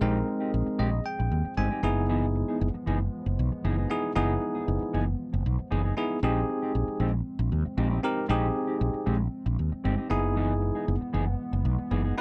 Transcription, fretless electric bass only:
0.01 A#1
0.54 A#1
0.67 muted fretless electric bass stroke
0.79 A#1
1.20 A#1
1.31 D#2
1.45 muted fretless electric bass stroke
1.57 G1
1.83 F#1
2.61 F#1
2.75 muted fretless electric bass stroke
2.87 F#1
3.26 F#1
3.39 B1
3.52 muted fretless electric bass stroke
3.65 F#1
4.16 F#1
4.68 F#1
4.82 muted fretless electric bass stroke
4.94 F#1
5.34 F#1
5.46 B1
5.59 muted fretless electric bass stroke
5.72 F#1
6.23 A#1
6.75 A#1
6.88 muted fretless electric bass stroke
7.00 A#1
7.39 A#1
7.52 D#2
7.66 muted fretless electric bass stroke
7.78 A#1
8.29 A#1
8.81 A#1
8.94 muted fretless electric bass stroke
9.07 A#1
9.46 A#1
9.59 D#2
9.72 muted fretless electric bass stroke
9.85 G1
10.11 F#1
10.88 F#1
11.02 muted fretless electric bass stroke
11.14 F#1
11.53 F#1
11.65 B1
11.79 muted fretless electric bass stroke
11.91 F#1

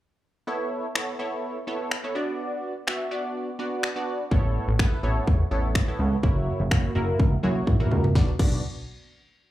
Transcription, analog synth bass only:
4.31 A1
4.68 A1
5.03 A1
5.27 E2
5.51 A1
5.99 C#2
6.23 F#1
6.60 F#1
6.95 F#1
7.20 C#2
7.43 F#2
7.67 E2
7.91 C#2
8.15 B1
8.39 B1

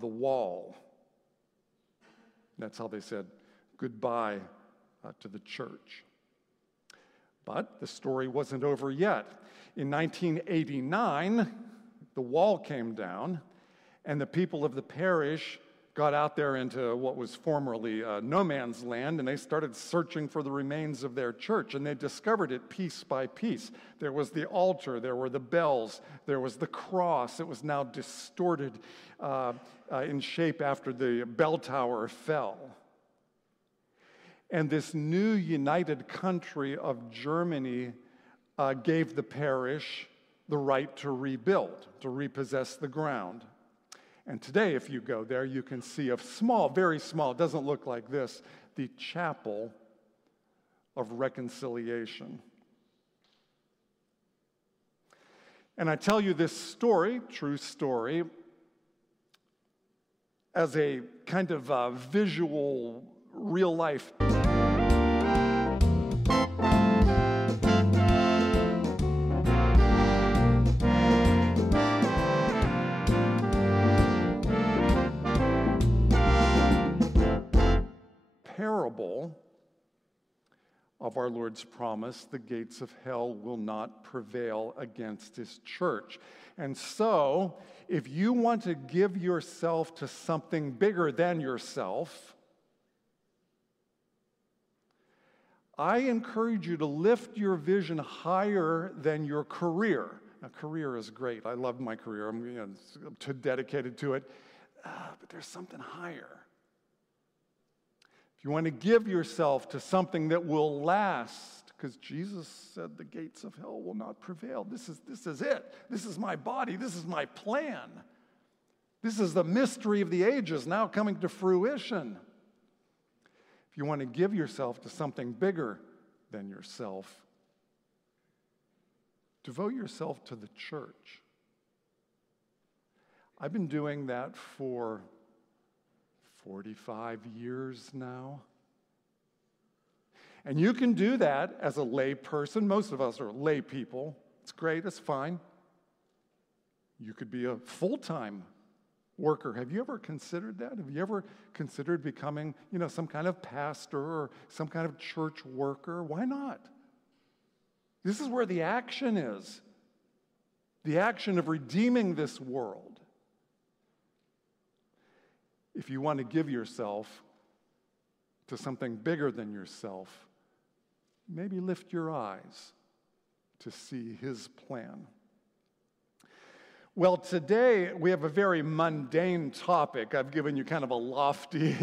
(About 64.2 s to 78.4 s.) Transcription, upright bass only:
Already playing: G#1
64.44 G1
64.89 D2
65.35 C2
65.80 E2
65.96 C2
66.11 A#1
66.26 F2
66.71 G2
67.17 A2
67.62 G2
68.08 F2
68.53 E2
68.98 D2
69.44 A#1
69.90 G1
70.35 B1
70.80 C2
71.25 F2
71.71 A2
72.16 D3
72.46 muted upright bass stroke
72.62 C3
73.07 A2
73.53 G2
73.98 F2
74.28 muted upright bass stroke
74.43 C2
74.89 D2
75.35 A1
75.80 A#1
76.26 C2
76.71 D2
77.15 F1
77.53 F1

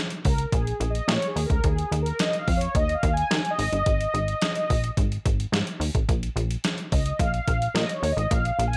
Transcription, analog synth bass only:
0.25 C#2
0.52 A#1
0.80 A#1
1.08 A#2
1.36 D#2
1.50 D2
1.64 D#2
1.91 D#2
2.48 F2
2.75 D#2
3.03 D#2
3.31 D#3
3.58 G#1
3.72 G1
3.86 G#1
4.14 G#1
4.70 A#1
4.97 G#1
5.25 G#1
5.52 G#2
5.80 D#2
5.95 A1
6.09 A#1
6.36 A#1
6.92 C#2
7.19 A#1
7.48 A#1
7.75 A#2
8.03 D#2
8.17 A1
8.31 A#1
8.59 A#1

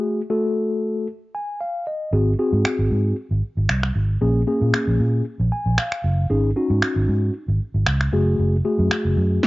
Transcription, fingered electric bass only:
2.13 G#1
2.53 G#2
2.79 G#1
2.91 G#2
3.31 G#1
3.57 G#1
3.69 C2
3.95 G#1
4.21 A#1
4.61 A#2
4.87 A#1
5.00 A#2
5.40 A#1
5.66 A#1
6.04 F#1
6.30 G#1
6.70 G#2
6.96 G#1
7.08 G#2
7.48 G#1
7.74 G#1
7.87 C#2
8.13 F#1
8.39 F#1
8.79 F#2
9.05 F#1
9.17 F#2

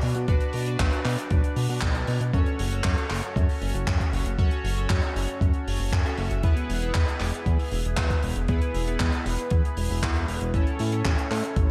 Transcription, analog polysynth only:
Already playing: D4 F#4 B4 D5
0.28 D4 F#4 B4 D5
0.67 D4 F#4 B4 D5
2.33 C#4 F#4 A4 C#5
2.72 C#4 F#4 A4 C#5
4.39 C#4 F#4 A4 C#5
4.77 C#4 F#4 A4 C#5
6.05 C#4 F#4 A4 E5
6.44 B3 E4 G#4 B4
6.82 B3 E4 G#4 B4
8.49 B3 E4 G#4 B4
8.87 B3 E4 G#4 B4
10.54 C#4 E4 A4 C#5
10.92 C#4 E4 A4 C#5

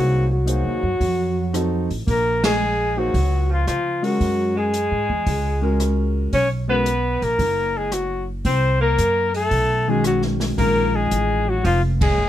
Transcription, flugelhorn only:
Already playing: F#4
0.34 F#4
2.09 A#4
2.45 G#4
2.98 F#4
3.52 F4
3.68 F4
4.03 F#4
4.58 G#4
6.34 C#5
6.69 B4
7.23 A#4
7.77 G#4
7.93 F#4
8.45 C5
8.82 A#4
9.36 A4
9.89 G#4
10.07 F#4
10.59 A#4
10.95 G#4
11.49 F#4
11.66 F4
12.02 G#4

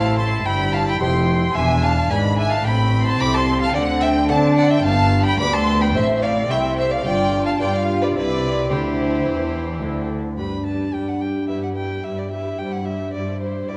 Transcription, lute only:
Already playing: A2 E4 G4 C5
0.46 G2
1.00 F2 E4 G4 C5
1.55 E2
2.10 G#2 D4 E4 B4
2.65 A2
3.19 C3 C4 E4 A4
3.74 D3
4.29 C4 D4 A4
4.84 G2
5.39 D2 B3 D4 G4
5.94 A2
6.49 C3 A3 C4 E4
7.05 G2
7.60 G3 B3 D4 F4
8.15 C3
8.71 D3 C4 E4
9.27 E3
9.82 D3 C4 E4
10.38 G2 B3 D4
10.93 G2
11.48 G2 B3 E4
12.04 G2
12.59 G2
13.13 G2
13.68 G2 C4 E4

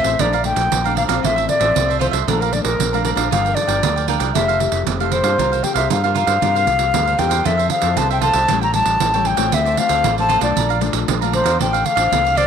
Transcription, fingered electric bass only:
0.05 A1
0.20 A#1
0.57 A#1
0.72 A#1
1.09 A#1
1.24 A1
1.61 A1
1.76 C2
2.13 C2
2.28 A#1
2.64 A#1
2.79 A#1
3.16 A#1
3.31 G1
3.68 G1
3.83 D2
4.20 C2
4.35 F1
4.72 F1
4.87 F1
5.23 G2
5.38 C2
5.75 C2
5.90 G2
6.27 G2
6.42 G2
6.67 C2
6.94 D2
7.19 E2
7.46 F2
7.82 F2
7.97 C2
8.34 C2
8.50 A1
8.86 A1
9.01 A1
9.38 A1
9.53 D2
9.90 D2
10.04 A1
10.41 B1
10.56 A#1
10.93 A#1
11.08 A#1
11.45 E2
11.60 A1
11.97 A1
12.12 C2

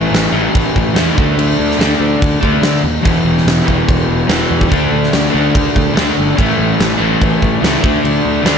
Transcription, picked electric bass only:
0.11 A1
0.32 A1
0.55 A1
0.76 A1
0.94 E2
1.18 D2
1.37 D2
1.59 D2
1.79 D2
2.00 D2
2.22 D2
2.42 D2
2.62 D2
2.83 D#2
3.06 E1
3.25 E1
3.45 E1
3.69 E1
3.89 E1
4.08 E1
4.29 E1
4.51 E2
4.72 D2
4.92 D2
5.13 D2
5.35 D2
5.55 D2
5.76 D2
5.97 D2
6.18 G1
6.39 A1
6.58 A1
6.80 A1
7.00 A1
7.22 A1
7.42 A1
7.62 C#2
7.83 D2
8.04 D2
8.25 D2
8.45 D2

